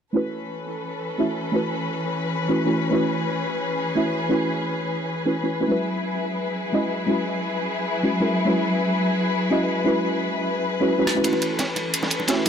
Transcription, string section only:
0.14 E3 C#4 A4 B4
2.92 G#4
5.70 F#3 E4 G#4 B4
11.25 E3 C#4 A4

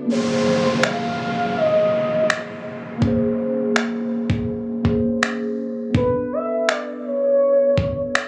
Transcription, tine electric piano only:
Already playing: B3 D4 A4 B4
0.05 A#3 C#4
0.12 G#4 C5
2.98 A#3 C#4
3.04 G#4 C5
4.83 A#3 C#4 G#4
4.88 C5
5.91 B3 D4
5.97 A4 B4

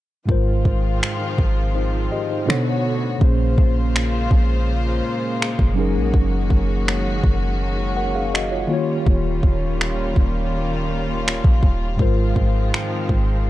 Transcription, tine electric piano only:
0.26 G#2 G#3 F4
0.30 A#4 C5
1.75 D#4 C5
2.12 G4 D#5
2.30 D#4 C5
2.47 B2 B3 D4 A4 C#5
3.18 A#2 A#3 C#4
3.22 G#4 C5
5.75 F#3 C#4 D#4
5.79 G#4 A#4
7.97 A#4 F#5
8.15 G#4 F5
8.34 F#4 D#5
8.52 F4 C#5
8.67 D#3 A#3 F4
8.72 F#4 C#5
8.78 G4
11.96 G#2 G#3 F4
12.00 A#4 C5

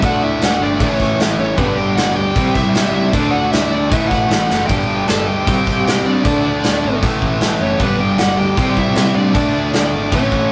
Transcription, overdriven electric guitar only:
0.02 D3 A3 D4
0.79 A2 E3 A3
1.57 G2 D3 G3
2.35 C3 G3 C4
3.13 D3 A3 D4
3.90 A2 E3 A3
4.69 G2 D3 G3
5.46 C3 G3 C4
6.24 D3 A3 D4
7.02 A2 E3 A3
7.79 G2 D3 G3
8.56 C3 G3 C4
9.33 D3 A3 D4
10.12 A2 E3 A3

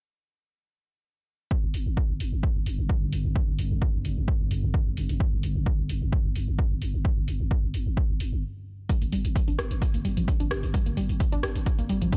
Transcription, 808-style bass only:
1.63 G1
1.74 G1
1.86 G1
2.09 G1
2.20 G1
2.32 G1
2.55 G1
2.66 G1
2.79 G1
3.02 G1
3.12 G1
3.25 G1
3.48 G1
3.59 G1
3.71 G1
3.94 G1
4.05 G1
4.17 G1
4.40 G1
4.51 G1
4.63 G1
4.86 G1
4.97 G1
5.09 G1
5.32 G1
5.43 G1
5.55 G1
5.79 G1
5.89 G1
6.02 G1
6.25 G1
6.36 G1
6.48 G1
6.71 G1
6.82 G1
6.94 G1
7.17 G1
7.28 G1
7.40 G1
7.63 G1
7.74 G1
7.86 G1
8.09 G1
8.20 G1
8.32 G1
9.02 G1
9.13 G1
9.25 G1
9.48 G1
9.59 G1
9.71 G1
9.94 G1
10.05 G1
10.17 G1
10.40 G1
10.51 G1
10.63 G1
10.86 G1
10.97 G1
11.09 G1
11.32 G1
11.43 G1
11.55 G1
11.79 G1
11.89 G1
12.02 G1

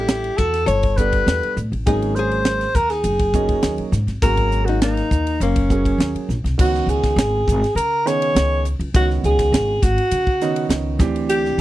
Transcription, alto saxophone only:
Already playing: G4
0.37 A4
0.67 C#5
0.97 B4
1.87 G#4
2.16 C5
2.76 A#4
2.90 G#4
4.23 A#4
4.65 F#4
4.82 D#4
5.41 C#4
6.60 F#4
6.89 G#4
7.76 A#4
8.07 C#5
8.96 F#4
9.25 G#4
9.83 F#4
11.30 G4

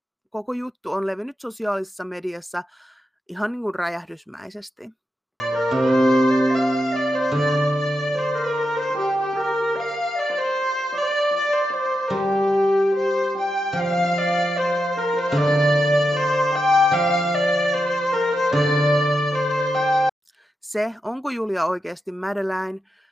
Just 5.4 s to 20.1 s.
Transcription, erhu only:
Already playing: D5
5.55 A#4
5.77 C5
6.55 F5
6.96 D5
7.15 C5
7.37 D5
7.77 D5
8.19 C5
8.38 A#4
8.79 C5
8.98 G4
9.19 G4
9.40 A#4
9.80 F5
10.19 D5
10.39 C5
10.98 D5
11.36 D5
11.53 C5
11.75 C5
12.08 A#4
12.16 G4
12.96 C5
13.39 G5
13.79 F5
14.18 D5
14.58 C5
14.98 A#4
15.19 C5
15.29 F5
15.38 D5
16.16 C5
16.55 G5
16.93 F5
17.34 D5
17.74 C5
18.14 A#4
18.34 C5
18.55 D5
19.35 C5
19.75 G5

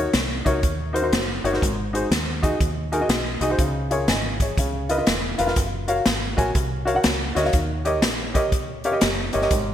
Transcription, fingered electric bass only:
0.14 C2
0.46 C#2
0.63 D#2
1.13 F#1
1.44 G1
1.62 G#1
2.11 D#2
2.61 D#2
3.09 B1
3.41 C2
3.59 C#2
4.08 G#1
4.58 C#2
5.08 E1
5.40 F1
5.57 F#1
6.07 G#1
6.38 A#1
6.55 C2
7.05 C#2
7.36 D2
7.54 D#2
8.03 A#1
8.52 C#2
9.03 F#1
9.35 G1
9.51 G#1

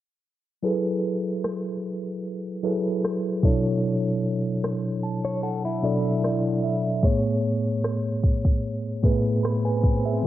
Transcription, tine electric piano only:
0.63 F#3 E4 G#4 A4 B4
2.63 F#3 E4 G#4 A4 B4
3.43 B2 F#3 D4 E4 A4 C#5
5.03 A5
5.43 F#5
5.82 B2 F#3 D4 E4 A4 D5 E5
6.24 D5
6.64 E5
7.02 A2 A3 B3 G#4 C#5
9.02 A2 A3 B3 G#4 B4
9.43 B5
9.65 B4 G#5
10.05 G#4 E5
10.23 C#3

